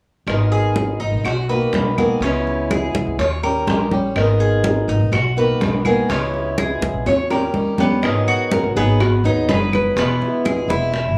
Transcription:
0.27 G#1 D#3 G#3 B3 D#4 A#4, high bongo, high conga, claves
0.52 G#4, high conga
0.76 high bongo, high conga
1.00 G#1 D#4, high conga
1.12 A#1
1.24 B1 F#4, muted steel-string acoustic guitar stroke, high bongo, high conga, claves
1.49 D#3 A#3 B3 F#4 B4, high conga
1.72 B1 D#3 A#3 B3 F#4, high bongo, low bongo, high conga
1.98 D#3 A#3 B3 F#4 G#4, high conga, claves
2.20 C#2 C#3 E3 G#3 C#4, high bongo, high conga
2.25 B3 E4
2.47 high bongo, high conga
2.71 G#4, high bongo, high conga, claves
2.94 C#2, high bongo, high conga
3.07 C#2
3.19 D#2 C#5, muted steel-string acoustic guitar stroke, high bongo, high conga
3.43 G3 C#4 G4 A#4, high bongo, high conga, claves
3.67 A#1 D#3 G3 C#4 G4, high bongo, low bongo, high conga
3.91 G3 C#4 G4, high conga
4.15 G#1 D#3 G#3 B3 D#4 A#4, high bongo, high conga, claves
4.40 G#4, high conga
4.64 high bongo, high conga
4.88 G#1 D#4, high conga
5.00 A#1
5.12 B1 F#4, muted steel-string acoustic guitar stroke, high bongo, high conga, claves
5.37 D#3 A#3 B3 F#4 B4, high conga
5.60 B1 D#3 A#3 B3 F#4, high bongo, low bongo, high conga
5.85 D#3 A#3 B3 F#4 G#4, high conga, claves
6.09 C#2 C#3 E3 G#3 B3 C#4 E4, high bongo, high conga
6.34 high bongo, high conga
6.58 G#4, high bongo, high conga, claves
6.81 C#2, high bongo, high conga
6.94 A#1
7.06 D#2 C#5, muted steel-string acoustic guitar stroke, high bongo, high conga
7.30 G3 C#4 G4 A#4, high bongo, high conga, claves
7.54 D#2 D#3 G3 C#4 G4, high conga
7.78 G3 B3 C#4 G4, low bongo, high conga
8.02 G#1 D#3 F#3 B3 D#4 G#4, high bongo, high conga, claves
8.27 F#4, high conga
8.52 A#4, high bongo, high conga
8.63 G#1
8.76 G#1 F#3 B3 D#4 G#4, high conga
9.00 F#4, muted steel-string acoustic guitar stroke, high bongo, high conga, claves
9.24 D#2 F#3 B3 D#4 G#4, high conga
9.49 F#1 F#3 B3 D#4 G#4 B4, high bongo, low bongo, high conga
9.73 B4, high conga, claves
9.96 E1 B2 E3 G#3 B3 E4, high bongo, high conga
10.22 high bongo, high conga
10.45 G#4, high bongo, high conga, claves
10.56 E1
10.68 E1 E3 G#3 B3 E4, high bongo, high conga
10.92 muted steel-string acoustic guitar stroke, high bongo, high conga

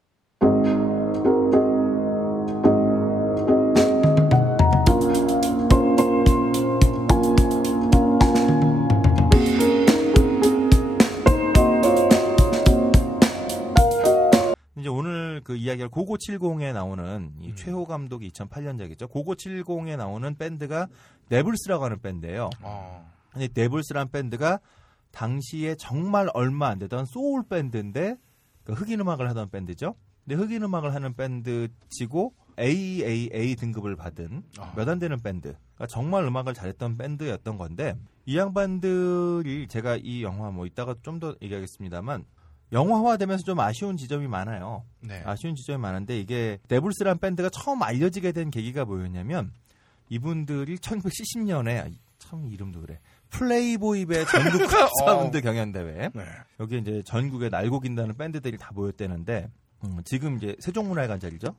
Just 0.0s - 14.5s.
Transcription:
0.41 G#1 G#2 C4 F#4 G#4 D#5
1.24 C4 F#4 G#4 A#4
1.52 C4 F#4 G#4 D#5
2.63 G#1 G#2 C4 F#4 G#4 D#5
3.47 C4 F#4 G#4 D#5
3.75 C4 F#4 G#4 D#5, snare
4.03 D#5, high tom
4.17 high tom
4.31 F#5, mid tom
4.59 A#5, floor tom
4.73 floor tom
4.86 A#1 A#2 C#4 F4 A#4 F5, kick, closed hi-hat
5.01 closed hi-hat
5.15 closed hi-hat
5.29 closed hi-hat
5.43 closed hi-hat
5.70 C#4 F4 A#4 C5, kick, closed hi-hat
5.97 C#4 F4 A#4 C5, closed hi-hat
6.26 kick, closed hi-hat
6.54 closed hi-hat
6.82 kick, closed hi-hat
7.08 A#1 A#2 C#4 F4 A#4 G#5, kick, closed hi-hat
7.23 closed hi-hat
7.38 kick, closed hi-hat
7.51 closed hi-hat
7.65 closed hi-hat
7.92 C#4 F4 A#4 F5, kick, closed hi-hat
8.19 C#4 F4 A#4 G#5, kick, snare
8.35 snare
8.48 high tom
8.62 high tom
8.90 mid tom
9.04 floor tom
9.18 floor tom
9.31 A#3 C4 F#4 G#4, kick, crash
9.46 closed hi-hat
9.59 C#4 A#4, closed hi-hat
9.87 D#4 A#4, snare, closed hi-hat
10.14 C4 G#4, kick, closed hi-hat
10.42 C4 G#4, closed hi-hat
10.72 kick, closed hi-hat
11.00 snare, closed hi-hat
11.26 D#4 C5, kick, closed hi-hat
11.54 A#3 C4 F#4 D#5, kick, closed hi-hat
11.83 F4 C#5, closed hi-hat
11.97 closed hi-hat
12.10 F#4 D#5, snare, closed hi-hat
12.38 kick, closed hi-hat
12.52 snare
12.65 A#3 C4 F#4, kick, closed hi-hat
12.94 kick, closed hi-hat
13.22 snare, closed hi-hat
13.49 closed hi-hat
13.76 A#4 F5, kick, closed hi-hat
13.91 closed hi-hat
14.04 F#4 D#5, closed hi-hat
14.32 F4 C#5, snare, closed hi-hat

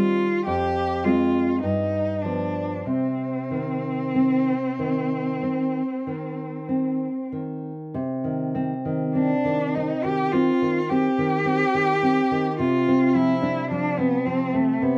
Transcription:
Already playing: D#3 G3 C4 F4
0.46 F2 G4
1.03 G#3 C4 F4
1.62 G2 D#4
2.22 F3 B3 D4
2.85 C3 C4
3.51 D#3
4.15 C4
4.79 D#3
5.43 C4
6.07 D#3
6.69 C4
7.32 D#3
7.94 C3
8.24 D#3
8.55 C4
8.85 D#3
9.15 C4 D4
9.45 D#3
9.75 C4 D#4
10.04 D#3 G4
10.32 C4 F4
10.62 D#3
10.89 C4 G4
11.18 D#3
11.45 C4
11.74 D#3
12.03 C4
12.31 D#3
12.59 C3 F4
12.88 C4
13.15 F3 E4
13.42 D4
13.71 F3 D4
13.98 B3 C4
14.26 F3 C4
14.53 A3 C4
14.82 C3 B3

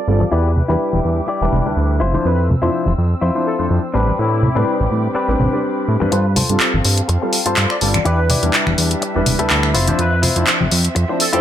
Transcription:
Already playing: A4 D5 F5
0.07 G1 G3 C4 F4 A4
0.20 muted clean electric guitar stroke, high conga, shaker
0.31 E2 E4 G4 B4 D5 E5 D6, shaker
0.56 low conga, shaker
0.68 E2 G3 D4 E4 G4 B4
0.80 shaker
0.93 E1, high conga, shaker
1.05 E2, shaker
1.28 E4 G4 D5, shaker
1.41 E1 G3 D4 E4 B4
1.52 E1, low conga, shaker
1.65 D2 G3 D4 E4 B4
1.76 D2, shaker
2.00 F1 C4 E4 F4 C5 E6, shaker
2.14 F3 D4 E4 C5, high conga, shaker
2.25 F2 B4, shaker
2.50 low conga, shaker
2.62 F2 F3 D4 E4 F4 C5, shaker
2.74 shaker
2.86 F1, high conga, shaker
2.98 F2, shaker
3.21 F2 E4 F4 C5, shaker
3.35 F3 D4 E4 C5
3.46 A4, shaker
3.59 F2 F3 D4 E4 A4 C5, shaker
3.70 F2, shaker
3.94 A1 G3 C4 D4 G4 B4 G5 B5 D6, shaker
4.08 high conga, shaker
4.19 A2 E4, shaker
4.33 shaker
4.43 low conga, shaker
4.55 A2 G3 C4 D4 G4 B4, shaker
4.67 shaker
4.80 A1, high conga, shaker
4.91 A2, shaker
5.04 shaker
5.15 C4 D4 G4 B4, shaker
5.28 A1 G3 C4 D4 B4
5.40 A1, low conga, shaker
5.52 G3 C4 D4 B4, shaker
5.63 shaker
5.77 shaker
5.88 A2, shaker
6.00 G2 G3 C4 D4 B4, muted clean electric guitar stroke, high conga, shaker
6.12 G2 C4 F4 A4 B4 C5 F5, closed hi-hat, shaker
6.36 F4 A4 C5, open hi-hat, low conga, shaker
6.49 G2 G3 C4 F4 A4, closed hi-hat
6.60 clap, closed hi-hat, shaker
6.74 G1, high conga
6.84 G2, muted clean electric guitar stroke, open hi-hat
6.97 closed hi-hat
7.08 F2, muted clean electric guitar stroke, closed hi-hat
7.21 G3 C4 F4 A4, muted clean electric guitar stroke
7.33 open hi-hat, shaker
7.46 G2 G3 C4 F4 A4 C5, closed hi-hat
7.57 G2, clap, closed hi-hat
7.70 D5, finger snap
7.81 G1 G3 C4 F4 A4, open hi-hat
7.94 finger snap, closed hi-hat, high conga, shaker
8.05 E2 D4 E4 G4 B4 D5 E5, closed hi-hat
8.30 E4 G4 D5, open hi-hat, low conga, shaker
8.42 E2 G3 D4 E4 B4, closed hi-hat
8.53 clap, closed hi-hat
8.67 E1, finger snap, high conga
8.78 E2, muted clean electric guitar stroke, open hi-hat
8.91 closed hi-hat
9.02 muted clean electric guitar stroke, closed hi-hat, shaker
9.15 E1 G3 D4 E4 B4, muted clean electric guitar stroke
9.26 E1, open hi-hat, low conga, shaker
9.39 D2 G3 D4 E4 G4 A4 B4, closed hi-hat, shaker
9.50 D2, clap, closed hi-hat
9.63 finger snap
9.74 F1 C4 E4 F4 C5, open hi-hat
9.88 F3 D4 E4 C5, closed hi-hat, high conga, shaker
9.99 F2 B4, closed hi-hat
10.22 E4 F4 C5, open hi-hat, low conga, shaker
10.36 F2 F3 D4 E4 C5, closed hi-hat
10.47 clap, closed hi-hat
10.61 F1, high conga
10.71 F2, muted clean electric guitar stroke, open hi-hat, shaker
10.85 closed hi-hat
10.95 F2, muted clean electric guitar stroke, closed hi-hat
11.08 F3 D4 E4 C5, muted clean electric guitar stroke
11.20 A4, open hi-hat
11.33 F2 F3 D4 E4 F4 G4 A4 C5, closed hi-hat

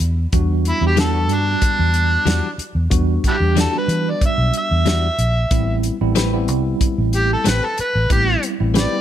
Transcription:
0.00 E2, closed hi-hat
0.33 E2 G3 B3 D4 F#4, kick, closed hi-hat
0.65 E4, closed hi-hat
0.81 E2 G3 B3 D4 F#4
0.86 G4
0.96 E3 G3 D4 F#4, snare, closed hi-hat
1.01 A4
1.14 G3 B3 D4 F#4
1.29 G2, closed hi-hat
1.34 D4
1.62 kick, closed hi-hat
1.79 E2
1.94 closed hi-hat
2.26 E2 E3 G3 D4 F#4, snare, closed hi-hat
2.58 muted fingered electric bass stroke, closed hi-hat
2.75 E2
2.90 E2 G3 B3 D4 F#4, kick, closed hi-hat
3.24 D4 E4 G4, kick, closed hi-hat
3.40 E2 G3 B3 D4 G4
3.56 E3 G3 D4 F#4, snare, closed hi-hat
3.60 A4
3.73 G3 B3 D4 F#4
3.78 B4
3.88 E3, closed hi-hat
4.10 D5
4.21 kick, closed hi-hat
4.25 E5
4.38 B1
4.53 E5, closed hi-hat
4.71 E2
4.86 E3 G3 D4 F#4, snare, closed hi-hat
5.18 A#1, closed hi-hat
5.51 A1 G3 B3 C4 E4, kick, closed hi-hat
5.83 closed hi-hat
6.01 A1 G3 B3 C4 E4
6.15 A3 C4 G4 B4, snare, closed hi-hat
6.33 G3 B3 C4 E4
6.48 C2, closed hi-hat
6.81 kick, closed hi-hat
6.98 A1
7.13 G4, closed hi-hat
7.33 A4
7.44 A1 A3 C4 G4 B4, snare, closed hi-hat
7.65 A4
7.78 B4, muted fingered electric bass stroke, closed hi-hat
7.95 A1
8.10 A1 G3 B3 C4 E4 G4, kick, closed hi-hat
8.43 closed hi-hat
8.60 A1 G3 B3 C4 E4
8.74 A3 C4 G4 B4 D5, snare, closed hi-hat
8.92 G3 B3 C4 E4

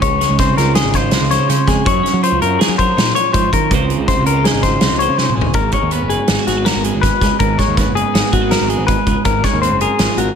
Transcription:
0.02 C#2 C#3 C#5, kick, closed hi-hat
0.21 G#3, snare, closed hi-hat
0.30 C#2
0.39 C4 C5, kick, snare, closed hi-hat
0.48 C2
0.57 C#2 F4 A#4, snare, closed hi-hat
0.75 G#4 D#5, snare, closed hi-hat
0.84 G#1
0.94 F4 C5, kick, snare, closed hi-hat
1.11 C2 C4, snare, closed hi-hat
1.21 C#2
1.31 C5 C#5, snare, closed hi-hat
1.39 C#3
1.49 C#3 C5, snare, closed hi-hat
1.67 F2 G#3 G#4, kick, snare, closed hi-hat
1.85 F#2 F#3 C#5, kick, closed hi-hat
2.03 C#4, snare, closed hi-hat
2.14 F#3
2.23 F4 C5, closed hi-hat
2.32 C#2
2.42 F#2 A#4, closed hi-hat
2.59 G#4, snare, closed hi-hat
2.69 F#3 A#4
2.78 A#4 C5, kick, closed hi-hat
2.97 A#2 D#4, snare, closed hi-hat
3.06 F4
3.15 C#5, closed hi-hat
3.33 G#2 F3 C5, kick, closed hi-hat
3.52 D#3 A#4, kick, closed hi-hat
3.71 C#2 C#3 G#3 C4 F4 C5, kick, closed hi-hat
3.90 G#3, closed hi-hat
3.98 C#2
4.08 C4 C5, kick, snare, closed hi-hat
4.17 C2
4.26 C#2 D#4 A#4, closed hi-hat
4.36 F4
4.44 G#4 D#5, snare, closed hi-hat
4.53 G#1
4.63 F4 C5, kick, snare, closed hi-hat
4.81 C2 C4, snare, closed hi-hat
4.91 C#2
4.99 C5 C#5, closed hi-hat
5.09 C#3
5.18 C3 C#3 C5, snare
5.29 mid tom
5.35 G#1 A#2 G#4
5.41 floor tom
5.53 G#1 G#2 A#4, kick, closed hi-hat
5.72 G#3 C#5, kick, closed hi-hat
5.82 D#2
5.91 B3 B4, closed hi-hat
6.02 F#1
6.09 G#4 B4, closed hi-hat
6.28 G#1 D#4, snare, closed hi-hat
6.39 F#4
6.47 G#1 F#4 G#4, snare, closed hi-hat
6.57 B4
6.65 F#4 A#4, snare, closed hi-hat
6.75 G#1
6.84 G#3 G#4, closed hi-hat
6.95 G#1
7.01 G#2 B4, kick, snare, closed hi-hat
7.21 C#2 G#3, kick, snare, closed hi-hat
7.39 G#1 G#2 A#4, kick, closed hi-hat
7.58 G#3 C#5, kick, snare, closed hi-hat
7.68 D#2
7.77 B3 B4, kick, snare, closed hi-hat
7.86 F#1
7.95 G#4 B4, closed hi-hat
8.14 G#1 F#4, snare, closed hi-hat
8.32 G#1 F#4 G#4, kick, closed hi-hat
8.42 B4
8.51 F#4 A#4, snare, closed hi-hat
8.61 G#1
8.69 G#3 G#4, closed hi-hat
8.79 G#1
8.87 G#2 B4, kick, closed hi-hat
9.06 C#2 G#3, kick, closed hi-hat
9.25 G#1 G#2 A#4, kick, closed hi-hat
9.44 G#3 C#5, kick, snare, closed hi-hat
9.53 D#2
9.62 C4 C5, closed hi-hat
9.71 F#1
9.81 G#4 A#4, closed hi-hat
9.99 G#1 F4, snare, closed hi-hat
10.17 G#1 F#4 A#4, closed hi-hat

